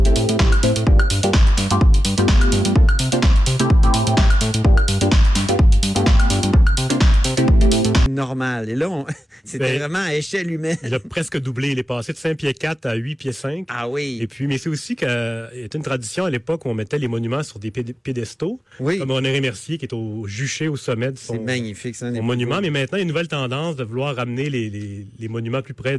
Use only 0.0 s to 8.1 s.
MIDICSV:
0, 0, Header, 1, 4, 480
1, 0, Start_track
1, 0, Tempo, 472441
1, 880, Time_signature, 4, 2, 24, 8
1, 8190, End_track
2, 0, Start_track
2, 0, Title_t, "Analog polysynth"
2, 0, Program_c, 0, 90
2, 53, Note_on_c, 0, 57, 94
2, 55, Note_on_c, 0, 60, 86
2, 59, Note_on_c, 0, 64, 89
2, 60, Note_on_c, 0, 67, 104
2, 374, Note_off_c, 0, 57, 0
2, 375, Note_off_c, 0, 60, 0
2, 377, Note_off_c, 0, 64, 0
2, 378, Note_off_c, 0, 67, 0
2, 399, Note_on_c, 0, 57, 85
2, 403, Note_on_c, 0, 60, 79
2, 409, Note_on_c, 0, 67, 92
2, 524, Note_off_c, 0, 57, 0
2, 526, Note_off_c, 0, 60, 0
2, 528, Note_off_c, 0, 67, 0
2, 640, Note_on_c, 0, 57, 100
2, 643, Note_on_c, 0, 60, 89
2, 646, Note_on_c, 0, 64, 92
2, 648, Note_on_c, 0, 72, 116
2, 717, Note_off_c, 0, 57, 0
2, 719, Note_off_c, 0, 60, 0
2, 721, Note_off_c, 0, 64, 0
2, 721, Note_off_c, 0, 72, 0
2, 882, Note_on_c, 0, 58, 101
2, 882, Note_on_c, 0, 62, 91
2, 886, Note_on_c, 0, 65, 88
2, 890, Note_on_c, 0, 67, 108
2, 1005, Note_off_c, 0, 58, 0
2, 1005, Note_off_c, 0, 62, 0
2, 1007, Note_off_c, 0, 65, 0
2, 1009, Note_off_c, 0, 67, 0
2, 1253, Note_on_c, 0, 58, 88
2, 1254, Note_on_c, 0, 62, 76
2, 1259, Note_on_c, 0, 65, 79
2, 1261, Note_on_c, 0, 67, 97
2, 1316, Note_off_c, 0, 58, 0
2, 1316, Note_off_c, 0, 62, 0
2, 1319, Note_off_c, 0, 65, 0
2, 1320, Note_off_c, 0, 67, 0
2, 1734, Note_on_c, 0, 57, 85
2, 1736, Note_on_c, 0, 59, 80
2, 1739, Note_on_c, 0, 65, 82
2, 1741, Note_on_c, 0, 67, 99
2, 1796, Note_off_c, 0, 57, 0
2, 1797, Note_off_c, 0, 59, 0
2, 1799, Note_off_c, 0, 65, 0
2, 1800, Note_off_c, 0, 67, 0
2, 2208, Note_on_c, 0, 57, 86
2, 2214, Note_on_c, 0, 59, 82
2, 2219, Note_on_c, 0, 65, 84
2, 2225, Note_on_c, 0, 67, 100
2, 2772, Note_off_c, 0, 57, 0
2, 2775, Note_off_c, 0, 59, 0
2, 2777, Note_off_c, 0, 65, 0
2, 2780, Note_off_c, 0, 67, 0
2, 2799, Note_on_c, 0, 58, 88
2, 2802, Note_on_c, 0, 62, 80
2, 2805, Note_on_c, 0, 65, 79
2, 2808, Note_on_c, 0, 69, 95
2, 2877, Note_off_c, 0, 58, 0
2, 2878, Note_off_c, 0, 62, 0
2, 2880, Note_off_c, 0, 65, 0
2, 2881, Note_off_c, 0, 69, 0
2, 3171, Note_on_c, 0, 58, 83
2, 3174, Note_on_c, 0, 62, 75
2, 3178, Note_on_c, 0, 65, 75
2, 3180, Note_on_c, 0, 72, 89
2, 3235, Note_off_c, 0, 58, 0
2, 3237, Note_off_c, 0, 62, 0
2, 3238, Note_off_c, 0, 65, 0
2, 3239, Note_off_c, 0, 72, 0
2, 3652, Note_on_c, 0, 57, 96
2, 3653, Note_on_c, 0, 60, 87
2, 3656, Note_on_c, 0, 64, 87
2, 3658, Note_on_c, 0, 67, 105
2, 3860, Note_off_c, 0, 57, 0
2, 3861, Note_off_c, 0, 60, 0
2, 3863, Note_off_c, 0, 64, 0
2, 3864, Note_off_c, 0, 67, 0
2, 3891, Note_on_c, 0, 57, 97
2, 3893, Note_on_c, 0, 60, 90
2, 3895, Note_on_c, 0, 64, 85
2, 3900, Note_on_c, 0, 67, 110
2, 4214, Note_off_c, 0, 57, 0
2, 4215, Note_off_c, 0, 60, 0
2, 4216, Note_off_c, 0, 64, 0
2, 4218, Note_off_c, 0, 67, 0
2, 4238, Note_on_c, 0, 57, 89
2, 4241, Note_on_c, 0, 60, 83
2, 4243, Note_on_c, 0, 64, 82
2, 4247, Note_on_c, 0, 67, 99
2, 4317, Note_off_c, 0, 57, 0
2, 4318, Note_off_c, 0, 60, 0
2, 4319, Note_off_c, 0, 64, 0
2, 4321, Note_off_c, 0, 67, 0
2, 4719, Note_on_c, 0, 58, 97
2, 4722, Note_on_c, 0, 62, 87
2, 4725, Note_on_c, 0, 65, 89
2, 4728, Note_on_c, 0, 67, 106
2, 4844, Note_off_c, 0, 58, 0
2, 4845, Note_off_c, 0, 62, 0
2, 4846, Note_off_c, 0, 65, 0
2, 4848, Note_off_c, 0, 67, 0
2, 5090, Note_on_c, 0, 58, 87
2, 5094, Note_on_c, 0, 62, 82
2, 5097, Note_on_c, 0, 65, 79
2, 5099, Note_on_c, 0, 67, 94
2, 5155, Note_off_c, 0, 58, 0
2, 5157, Note_off_c, 0, 62, 0
2, 5158, Note_off_c, 0, 65, 0
2, 5159, Note_off_c, 0, 67, 0
2, 5573, Note_on_c, 0, 57, 87
2, 5575, Note_on_c, 0, 59, 81
2, 5578, Note_on_c, 0, 65, 81
2, 5580, Note_on_c, 0, 67, 96
2, 5636, Note_off_c, 0, 57, 0
2, 5637, Note_off_c, 0, 59, 0
2, 5638, Note_off_c, 0, 65, 0
2, 5639, Note_off_c, 0, 67, 0
2, 6043, Note_on_c, 0, 57, 90
2, 6046, Note_on_c, 0, 59, 82
2, 6053, Note_on_c, 0, 65, 81
2, 6059, Note_on_c, 0, 67, 98
2, 6609, Note_off_c, 0, 57, 0
2, 6611, Note_off_c, 0, 59, 0
2, 6615, Note_off_c, 0, 65, 0
2, 6617, Note_off_c, 0, 67, 0
2, 6633, Note_on_c, 0, 58, 90
2, 6636, Note_on_c, 0, 62, 82
2, 6640, Note_on_c, 0, 65, 82
2, 6642, Note_on_c, 0, 69, 99
2, 6714, Note_off_c, 0, 58, 0
2, 6716, Note_off_c, 0, 62, 0
2, 6717, Note_off_c, 0, 65, 0
2, 6718, Note_off_c, 0, 69, 0
2, 7005, Note_on_c, 0, 58, 83
2, 7008, Note_on_c, 0, 62, 78
2, 7011, Note_on_c, 0, 65, 73
2, 7013, Note_on_c, 0, 72, 92
2, 7072, Note_off_c, 0, 58, 0
2, 7073, Note_off_c, 0, 62, 0
2, 7075, Note_off_c, 0, 65, 0
2, 7076, Note_off_c, 0, 72, 0
2, 7488, Note_on_c, 0, 57, 98
2, 7491, Note_on_c, 0, 60, 85
2, 7493, Note_on_c, 0, 64, 86
2, 7496, Note_on_c, 0, 67, 103
2, 7698, Note_off_c, 0, 57, 0
2, 7700, Note_off_c, 0, 60, 0
2, 7701, Note_off_c, 0, 64, 0
2, 7702, Note_off_c, 0, 67, 0
2, 7729, Note_on_c, 0, 57, 101
2, 7731, Note_on_c, 0, 60, 87
2, 7734, Note_on_c, 0, 64, 89
2, 7737, Note_on_c, 0, 67, 108
2, 8053, Note_off_c, 0, 57, 0
2, 8054, Note_off_c, 0, 60, 0
2, 8055, Note_off_c, 0, 64, 0
2, 8056, Note_off_c, 0, 67, 0
2, 8076, Note_on_c, 0, 57, 90
2, 8079, Note_on_c, 0, 60, 82
2, 8081, Note_on_c, 0, 64, 82
2, 8083, Note_on_c, 0, 67, 94
2, 8156, Note_off_c, 0, 57, 0
2, 8157, Note_off_c, 0, 60, 0
2, 8158, Note_off_c, 0, 64, 0
2, 8159, Note_off_c, 0, 67, 0
2, 8190, End_track
3, 0, Start_track
3, 0, Title_t, "Analog synth bass"
3, 0, Program_c, 1, 38
3, 0, Note_on_c, 1, 33, 86
3, 105, Note_off_c, 1, 33, 0
3, 164, Note_on_c, 1, 45, 84
3, 260, Note_off_c, 1, 45, 0
3, 295, Note_on_c, 1, 45, 104
3, 374, Note_off_c, 1, 45, 0
3, 401, Note_on_c, 1, 33, 100
3, 499, Note_off_c, 1, 33, 0
3, 642, Note_on_c, 1, 45, 90
3, 739, Note_off_c, 1, 45, 0
3, 775, Note_on_c, 1, 45, 88
3, 854, Note_off_c, 1, 45, 0
3, 881, Note_on_c, 1, 31, 99
3, 979, Note_off_c, 1, 31, 0
3, 1123, Note_on_c, 1, 43, 83
3, 1220, Note_off_c, 1, 43, 0
3, 1255, Note_on_c, 1, 43, 89
3, 1334, Note_off_c, 1, 43, 0
3, 1361, Note_on_c, 1, 31, 95
3, 1458, Note_off_c, 1, 31, 0
3, 1603, Note_on_c, 1, 43, 84
3, 1700, Note_off_c, 1, 43, 0
3, 1734, Note_on_c, 1, 43, 79
3, 1813, Note_off_c, 1, 43, 0
3, 1840, Note_on_c, 1, 31, 87
3, 2025, Note_off_c, 1, 31, 0
3, 2082, Note_on_c, 1, 43, 81
3, 2179, Note_off_c, 1, 43, 0
3, 2215, Note_on_c, 1, 43, 106
3, 2294, Note_off_c, 1, 43, 0
3, 2321, Note_on_c, 1, 31, 98
3, 2419, Note_off_c, 1, 31, 0
3, 2564, Note_on_c, 1, 43, 109
3, 2660, Note_off_c, 1, 43, 0
3, 2696, Note_on_c, 1, 43, 88
3, 2774, Note_off_c, 1, 43, 0
3, 2800, Note_on_c, 1, 36, 97
3, 2898, Note_off_c, 1, 36, 0
3, 2936, Note_on_c, 1, 48, 44
3, 3020, Note_off_c, 1, 48, 0
3, 3042, Note_on_c, 1, 48, 84
3, 3139, Note_off_c, 1, 48, 0
3, 3176, Note_on_c, 1, 48, 91
3, 3254, Note_off_c, 1, 48, 0
3, 3280, Note_on_c, 1, 36, 95
3, 3378, Note_off_c, 1, 36, 0
3, 3523, Note_on_c, 1, 48, 90
3, 3620, Note_off_c, 1, 48, 0
3, 3654, Note_on_c, 1, 48, 80
3, 3733, Note_off_c, 1, 48, 0
3, 3760, Note_on_c, 1, 33, 85
3, 3945, Note_off_c, 1, 33, 0
3, 4004, Note_on_c, 1, 45, 80
3, 4100, Note_off_c, 1, 45, 0
3, 4135, Note_on_c, 1, 45, 106
3, 4213, Note_off_c, 1, 45, 0
3, 4241, Note_on_c, 1, 33, 95
3, 4339, Note_off_c, 1, 33, 0
3, 4481, Note_on_c, 1, 45, 107
3, 4579, Note_off_c, 1, 45, 0
3, 4613, Note_on_c, 1, 45, 87
3, 4693, Note_off_c, 1, 45, 0
3, 4720, Note_on_c, 1, 31, 95
3, 4818, Note_off_c, 1, 31, 0
3, 4959, Note_on_c, 1, 43, 81
3, 5058, Note_off_c, 1, 43, 0
3, 5091, Note_on_c, 1, 43, 90
3, 5172, Note_off_c, 1, 43, 0
3, 5201, Note_on_c, 1, 31, 100
3, 5299, Note_off_c, 1, 31, 0
3, 5440, Note_on_c, 1, 43, 89
3, 5538, Note_off_c, 1, 43, 0
3, 5573, Note_on_c, 1, 43, 82
3, 5653, Note_off_c, 1, 43, 0
3, 5680, Note_on_c, 1, 31, 86
3, 5865, Note_off_c, 1, 31, 0
3, 5919, Note_on_c, 1, 43, 83
3, 6018, Note_off_c, 1, 43, 0
3, 6053, Note_on_c, 1, 43, 105
3, 6133, Note_off_c, 1, 43, 0
3, 6161, Note_on_c, 1, 31, 94
3, 6258, Note_off_c, 1, 31, 0
3, 6402, Note_on_c, 1, 43, 107
3, 6499, Note_off_c, 1, 43, 0
3, 6535, Note_on_c, 1, 43, 86
3, 6613, Note_off_c, 1, 43, 0
3, 6640, Note_on_c, 1, 36, 102
3, 6738, Note_off_c, 1, 36, 0
3, 6775, Note_on_c, 1, 48, 45
3, 6860, Note_off_c, 1, 48, 0
3, 6884, Note_on_c, 1, 48, 85
3, 6980, Note_off_c, 1, 48, 0
3, 7014, Note_on_c, 1, 48, 90
3, 7093, Note_off_c, 1, 48, 0
3, 7119, Note_on_c, 1, 36, 95
3, 7218, Note_off_c, 1, 36, 0
3, 7363, Note_on_c, 1, 48, 87
3, 7459, Note_off_c, 1, 48, 0
3, 7494, Note_on_c, 1, 48, 81
3, 7573, Note_off_c, 1, 48, 0
3, 7599, Note_on_c, 1, 33, 89
3, 7784, Note_off_c, 1, 33, 0
3, 7842, Note_on_c, 1, 45, 80
3, 7939, Note_off_c, 1, 45, 0
3, 7974, Note_on_c, 1, 45, 104
3, 8053, Note_off_c, 1, 45, 0
3, 8080, Note_on_c, 1, 33, 97
3, 8178, Note_off_c, 1, 33, 0
3, 8190, End_track
4, 0, Start_track
4, 0, Title_t, "Drums"
4, 52, Note_on_c, 9, 42, 56
4, 153, Note_off_c, 9, 42, 0
4, 160, Note_on_c, 9, 46, 101
4, 261, Note_off_c, 9, 46, 0
4, 293, Note_on_c, 9, 42, 67
4, 394, Note_off_c, 9, 42, 0
4, 398, Note_on_c, 9, 38, 124
4, 399, Note_on_c, 9, 36, 112
4, 499, Note_off_c, 9, 38, 0
4, 501, Note_off_c, 9, 36, 0
4, 532, Note_on_c, 9, 42, 54
4, 532, Note_on_c, 9, 76, 64
4, 634, Note_off_c, 9, 42, 0
4, 634, Note_off_c, 9, 76, 0
4, 640, Note_on_c, 9, 46, 86
4, 742, Note_off_c, 9, 46, 0
4, 771, Note_on_c, 9, 42, 71
4, 873, Note_off_c, 9, 42, 0
4, 880, Note_on_c, 9, 36, 121
4, 982, Note_off_c, 9, 36, 0
4, 1011, Note_on_c, 9, 42, 37
4, 1011, Note_on_c, 9, 76, 79
4, 1112, Note_off_c, 9, 42, 0
4, 1112, Note_off_c, 9, 76, 0
4, 1119, Note_on_c, 9, 46, 104
4, 1221, Note_off_c, 9, 46, 0
4, 1251, Note_on_c, 9, 42, 69
4, 1353, Note_off_c, 9, 42, 0
4, 1355, Note_on_c, 9, 38, 117
4, 1360, Note_on_c, 9, 36, 120
4, 1457, Note_off_c, 9, 38, 0
4, 1462, Note_off_c, 9, 36, 0
4, 1493, Note_on_c, 9, 42, 37
4, 1594, Note_off_c, 9, 42, 0
4, 1599, Note_on_c, 9, 38, 38
4, 1602, Note_on_c, 9, 46, 90
4, 1700, Note_off_c, 9, 38, 0
4, 1703, Note_off_c, 9, 46, 0
4, 1733, Note_on_c, 9, 42, 67
4, 1834, Note_off_c, 9, 42, 0
4, 1840, Note_on_c, 9, 36, 120
4, 1942, Note_off_c, 9, 36, 0
4, 1972, Note_on_c, 9, 42, 57
4, 2073, Note_off_c, 9, 42, 0
4, 2079, Note_on_c, 9, 46, 106
4, 2181, Note_off_c, 9, 46, 0
4, 2212, Note_on_c, 9, 42, 70
4, 2313, Note_off_c, 9, 42, 0
4, 2317, Note_on_c, 9, 38, 124
4, 2320, Note_on_c, 9, 36, 119
4, 2419, Note_off_c, 9, 38, 0
4, 2422, Note_off_c, 9, 36, 0
4, 2452, Note_on_c, 9, 42, 57
4, 2452, Note_on_c, 9, 76, 65
4, 2554, Note_off_c, 9, 42, 0
4, 2554, Note_off_c, 9, 76, 0
4, 2561, Note_on_c, 9, 46, 94
4, 2663, Note_off_c, 9, 46, 0
4, 2692, Note_on_c, 9, 42, 70
4, 2794, Note_off_c, 9, 42, 0
4, 2800, Note_on_c, 9, 36, 121
4, 2901, Note_off_c, 9, 36, 0
4, 2933, Note_on_c, 9, 42, 37
4, 2933, Note_on_c, 9, 76, 79
4, 3034, Note_off_c, 9, 42, 0
4, 3034, Note_off_c, 9, 76, 0
4, 3038, Note_on_c, 9, 46, 111
4, 3140, Note_off_c, 9, 46, 0
4, 3171, Note_on_c, 9, 42, 67
4, 3272, Note_off_c, 9, 42, 0
4, 3275, Note_on_c, 9, 38, 122
4, 3280, Note_on_c, 9, 36, 117
4, 3377, Note_off_c, 9, 38, 0
4, 3382, Note_off_c, 9, 36, 0
4, 3412, Note_on_c, 9, 42, 38
4, 3514, Note_off_c, 9, 42, 0
4, 3519, Note_on_c, 9, 46, 94
4, 3621, Note_off_c, 9, 46, 0
4, 3653, Note_on_c, 9, 42, 63
4, 3754, Note_off_c, 9, 42, 0
4, 3760, Note_on_c, 9, 36, 126
4, 3862, Note_off_c, 9, 36, 0
4, 3894, Note_on_c, 9, 42, 54
4, 3995, Note_off_c, 9, 42, 0
4, 4001, Note_on_c, 9, 46, 113
4, 4103, Note_off_c, 9, 46, 0
4, 4134, Note_on_c, 9, 42, 68
4, 4235, Note_off_c, 9, 42, 0
4, 4237, Note_on_c, 9, 38, 127
4, 4240, Note_on_c, 9, 36, 121
4, 4339, Note_off_c, 9, 38, 0
4, 4342, Note_off_c, 9, 36, 0
4, 4373, Note_on_c, 9, 42, 52
4, 4373, Note_on_c, 9, 76, 63
4, 4474, Note_off_c, 9, 42, 0
4, 4474, Note_off_c, 9, 76, 0
4, 4479, Note_on_c, 9, 46, 97
4, 4581, Note_off_c, 9, 46, 0
4, 4612, Note_on_c, 9, 42, 71
4, 4714, Note_off_c, 9, 42, 0
4, 4720, Note_on_c, 9, 36, 123
4, 4821, Note_off_c, 9, 36, 0
4, 4851, Note_on_c, 9, 42, 36
4, 4851, Note_on_c, 9, 76, 80
4, 4952, Note_off_c, 9, 42, 0
4, 4952, Note_off_c, 9, 76, 0
4, 4959, Note_on_c, 9, 46, 111
4, 5061, Note_off_c, 9, 46, 0
4, 5091, Note_on_c, 9, 42, 64
4, 5193, Note_off_c, 9, 42, 0
4, 5197, Note_on_c, 9, 38, 116
4, 5200, Note_on_c, 9, 36, 126
4, 5298, Note_off_c, 9, 38, 0
4, 5302, Note_off_c, 9, 36, 0
4, 5333, Note_on_c, 9, 42, 35
4, 5434, Note_off_c, 9, 42, 0
4, 5437, Note_on_c, 9, 38, 37
4, 5440, Note_on_c, 9, 46, 97
4, 5539, Note_off_c, 9, 38, 0
4, 5542, Note_off_c, 9, 46, 0
4, 5574, Note_on_c, 9, 42, 59
4, 5675, Note_off_c, 9, 42, 0
4, 5679, Note_on_c, 9, 36, 123
4, 5781, Note_off_c, 9, 36, 0
4, 5814, Note_on_c, 9, 42, 52
4, 5916, Note_off_c, 9, 42, 0
4, 5922, Note_on_c, 9, 46, 112
4, 6023, Note_off_c, 9, 46, 0
4, 6055, Note_on_c, 9, 42, 64
4, 6156, Note_off_c, 9, 42, 0
4, 6159, Note_on_c, 9, 36, 125
4, 6160, Note_on_c, 9, 38, 124
4, 6261, Note_off_c, 9, 36, 0
4, 6262, Note_off_c, 9, 38, 0
4, 6295, Note_on_c, 9, 42, 50
4, 6295, Note_on_c, 9, 76, 62
4, 6396, Note_off_c, 9, 42, 0
4, 6396, Note_off_c, 9, 76, 0
4, 6402, Note_on_c, 9, 46, 97
4, 6504, Note_off_c, 9, 46, 0
4, 6534, Note_on_c, 9, 42, 67
4, 6635, Note_off_c, 9, 42, 0
4, 6640, Note_on_c, 9, 36, 121
4, 6741, Note_off_c, 9, 36, 0
4, 6773, Note_on_c, 9, 42, 34
4, 6773, Note_on_c, 9, 76, 79
4, 6874, Note_off_c, 9, 42, 0
4, 6874, Note_off_c, 9, 76, 0
4, 6880, Note_on_c, 9, 46, 106
4, 6982, Note_off_c, 9, 46, 0
4, 7013, Note_on_c, 9, 42, 65
4, 7115, Note_off_c, 9, 42, 0
4, 7117, Note_on_c, 9, 38, 116
4, 7119, Note_on_c, 9, 36, 122
4, 7218, Note_off_c, 9, 38, 0
4, 7221, Note_off_c, 9, 36, 0
4, 7253, Note_on_c, 9, 42, 33
4, 7354, Note_off_c, 9, 42, 0
4, 7360, Note_on_c, 9, 46, 96
4, 7461, Note_off_c, 9, 46, 0
4, 7492, Note_on_c, 9, 42, 59
4, 7593, Note_off_c, 9, 42, 0
4, 7599, Note_on_c, 9, 36, 119
4, 7701, Note_off_c, 9, 36, 0
4, 7733, Note_on_c, 9, 42, 51
4, 7834, Note_off_c, 9, 42, 0
4, 7839, Note_on_c, 9, 46, 108
4, 7940, Note_off_c, 9, 46, 0
4, 7971, Note_on_c, 9, 42, 64
4, 8072, Note_off_c, 9, 42, 0
4, 8074, Note_on_c, 9, 38, 117
4, 8079, Note_on_c, 9, 36, 127
4, 8175, Note_off_c, 9, 38, 0
4, 8180, Note_off_c, 9, 36, 0
4, 8190, End_track
0, 0, End_of_file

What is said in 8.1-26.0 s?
normal et là c'était Ben, vraiment à échelle humaine Il a presque doublé, il est passé de 5 pieds 4 à 8 pieds 5. ah oui Et puis, mais c'est aussi qu'il y a une tradition à l'époque où on mettait les monuments sur des péd- pédestaux, oui comme Honoré Mercier qui est au juché au sommet de c'est son, magnifique ça, son monument. Mais maintenant, il y a une nouvelle tendance de vouloir ramener les, les, les monuments plus près